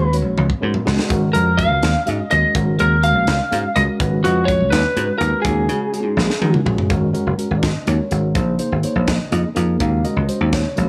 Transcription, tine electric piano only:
0.12 G#3 C#4 F#4 C#5
0.61 G#3 C#4 F#4 A#4
0.85 G#3 C#4 F#4 G#4
1.09 G#3 C#4 F#4 A#4
1.34 G#3 C#4 F#4 A#4
1.57 G#3 C#4 F#4 A#4
2.06 G#3 C#4 F#4 G#4
2.30 G#3 C#4 F#4 A#4
2.54 G#3 C#4 F#4 A#4
2.78 G#3 C#4 F#4 G#4
3.03 G#3 C#4 F#4 A#4
3.51 G#3 C#4 F#4 G#4
3.75 G#3 C#4 F#4 A#4
4.00 G#3 C#4 F#4 B4
4.24 G#3 C#4 F#4 B4
4.48 G#3 C#4 F#4 C#5
4.96 G#3 C#4 F#4 B4
5.20 G#3 C#4 F#4 B4
5.45 G#3 C#4 F#4 A#4
5.69 G#3 C#4 F#4 G#4
5.93 G#3 C#4 F#4 G#4
6.42 G#3 C#4 F#4 A#4
6.65 G#3 C#4 F#4 G#4
6.89 G#3 C#4 F#4 A#4
7.13 G#3 C#4 F#4 A#4
7.38 G#3 C#4 F#4 A#4
7.58 D5
7.63 D#5
7.86 G#3 C#4 F#4 A#4 C#5
8.11 G#3 C#4 F#4 A#4
8.34 A#3 D#4 G#4 C5
8.58 A#3 D#4 G#4 C5
8.83 A#3 D#4 G#4 C5 C#5
9.08 D#5
9.31 A#3 D#4 G#4 D#5
9.55 A#3 D#4 G#4 A#4
9.79 G#3 C#4 F#4 A#4 F5
10.04 G#3 C#4 F#4 A#4 D#5
10.27 G#3 C#4 F#4 C5
10.54 C#5
10.76 G#3 C#4 F#4 A#4

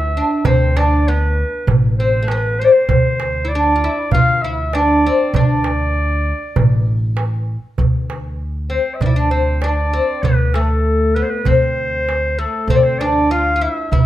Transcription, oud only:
Already playing: E4
0.17 D4
0.45 C4
0.77 D4
1.08 B3
2.00 C4
2.23 A3
2.31 B3
2.62 C4
3.45 E4
3.55 D4
3.76 F4
3.84 E4
4.15 F4
4.44 E4
4.75 D4
5.06 C4
5.36 D4
8.70 C4
9.02 D4 E4
9.16 D4
9.31 C4
9.64 D4
9.93 C4
10.25 B3
10.55 A3
11.16 B3
11.46 C4
12.39 A3
12.70 C4
13.01 D4
13.31 F4
13.56 F4
13.61 E4
13.93 E4

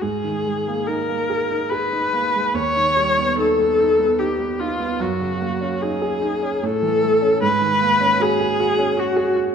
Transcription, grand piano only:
0.02 G#2
0.24 D#3
0.45 G#3
0.68 A#3
0.88 D#4
1.09 A#3
1.30 G#4
1.51 D#4
1.72 G#4
1.92 D#4
2.13 A#3
2.34 G#3
2.54 D#2
2.76 D#3
2.96 G3
3.18 B3
3.38 D#4
3.59 B3
3.80 D#4
3.99 B3
4.20 D#4
4.39 B3
4.60 D#4
4.80 B3
5.00 F#2
5.21 C#3
5.41 A#3
5.61 C#4
5.82 D#4
6.02 G#4
6.22 D#4
6.43 C#4
6.62 A2
6.82 E3
7.03 A3
7.22 C#4
7.42 G#2
7.61 D#3
7.81 A#3
8.01 C#4
8.20 F#4
8.40 G#4
8.60 F#4
8.78 C#4
8.97 F#4
9.16 G#4
9.36 F#4

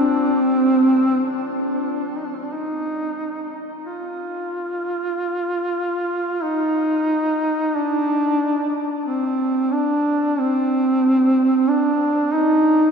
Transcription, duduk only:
Already playing: C4
1.26 D4
2.17 D#4
2.26 D4
2.35 C4
2.44 D4
2.53 D#4
3.84 F4
6.43 D#4
7.75 D4
9.06 C4
9.72 D4
10.39 C4
11.68 D4
12.34 D#4

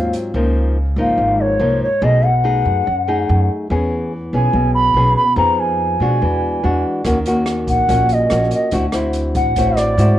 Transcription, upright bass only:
Already playing: D#2
0.34 C#2
0.96 G#1
1.18 G#1
1.59 C2
2.02 B1
2.65 F#2
2.87 F#2
3.29 F#2
3.70 E2
4.33 B1
4.53 B1
4.94 B1
5.36 F2
6.00 B2
6.22 E2
6.64 E2
7.05 D#2
7.67 A#1
7.89 A#1
8.31 A#1
8.72 D2
9.35 A1
9.56 A1
9.98 G#2

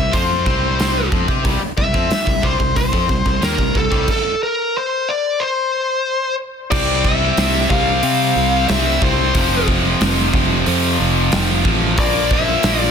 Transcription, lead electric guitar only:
Already playing: E5
0.13 C5
1.78 E5
2.44 C5
2.77 C5
3.44 A#4
3.77 A4
4.11 A4
4.43 A#4
4.78 C5
5.09 D5
5.40 C5
6.71 D5
7.04 E5
7.70 F5
8.68 E5
9.02 C5
12.00 D5
12.33 E5
12.79 D5

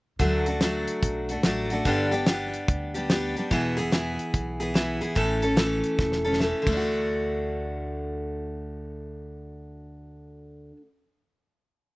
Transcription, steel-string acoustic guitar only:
0.19 D3 F#3 A3 D4 F#4
0.46 A3 D4 F#4
0.61 F#3 A3 D4 F#4
1.30 A3 D4 F#4
1.44 F#3 A3 D4 F#4
1.71 A3 D4 F#4
1.85 G2 D3 G3 B3 D4 G4
2.11 G3 B3 D4 G4
2.26 G3 B3 D4 G4
2.94 G3 B3 D4 G4
3.10 G3 B3 D4 G4
3.36 G3 B3 D4 G4
3.51 E2 B2 E3 B3 E4 G#4
3.77 E3 B3 E4 G#4
3.91 E3 B3 E4 G#4
4.60 E3 B3 E4 G#4
4.74 E3 B3 E4 G#4
5.01 E3 B3 E4 G#4
5.15 A2 E3 A3 C#4 A4
5.42 A3 C#4 A4
5.56 E3 A3 C#4 A4
6.24 A3 C#4 A4
6.39 E3 A3 C#4 A4
6.62 D3
6.68 A3
6.73 D4
6.77 F#4

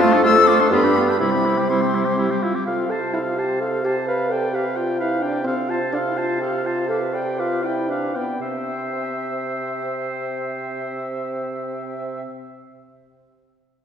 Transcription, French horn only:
Already playing: F4
0.25 A4
0.71 G4
1.20 E4
1.69 C4
2.17 G4
2.42 F4
2.66 F4
2.89 A4
3.13 E4
3.26 F4
3.37 G4
3.60 A4
3.85 G4
4.07 B4
4.30 A4
4.53 G4
4.76 F4
5.00 E4
5.21 D4
5.44 C4
5.69 F4
5.93 D4
6.06 E4
6.18 F4
6.41 G4
6.65 F4
6.89 A4
7.13 G4
7.38 F4
7.63 E4
7.89 D4
8.16 B3
8.41 C4

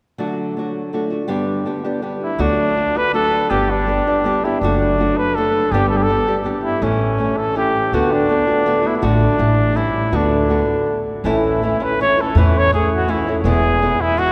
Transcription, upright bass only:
2.39 D2
3.51 G1
4.61 F#1
5.72 G1
6.82 A1
7.92 D2
9.03 A1
9.39 A1
10.12 D2
11.24 A1
12.35 E2
13.44 E1

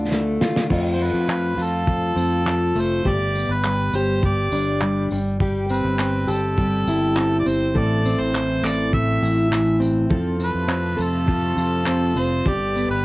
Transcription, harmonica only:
0.93 C5
1.03 B4
1.63 A4
2.80 C5
3.09 D5
3.52 B4
3.96 C5
4.26 D5
5.71 B4
6.30 A4
7.39 D5
7.48 C5
7.78 D5
8.19 C5
8.65 D5
8.94 E5
10.44 B4
11.02 A4
12.18 C5
12.48 D5
12.91 B4

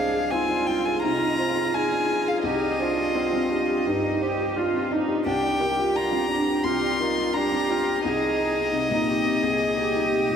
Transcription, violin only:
Already playing: F5
0.31 G#5
0.67 G5
0.85 G#5
1.03 A#5
1.74 G#5
2.28 F5
2.44 D#5
5.26 G5
5.96 A#5
6.64 C6
7.34 A#5
8.04 D#5

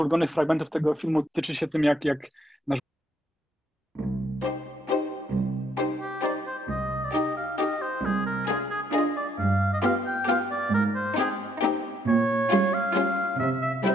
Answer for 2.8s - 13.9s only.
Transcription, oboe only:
6.00 G4
6.23 D5
6.47 C5
6.70 D#5
7.04 D5
7.14 D#5
7.37 F5
7.58 D#5
7.82 C5
8.06 G#4
8.27 A#4
8.48 G#4
8.71 G#4
8.94 D#5
9.17 D5
9.39 F5
9.74 D#5
9.85 F5
10.06 G5
10.29 F5
10.51 D5
10.74 A#4
10.95 C5
11.19 G#4
12.08 C#5
12.74 F5
13.40 E5
13.62 E5
13.86 G5

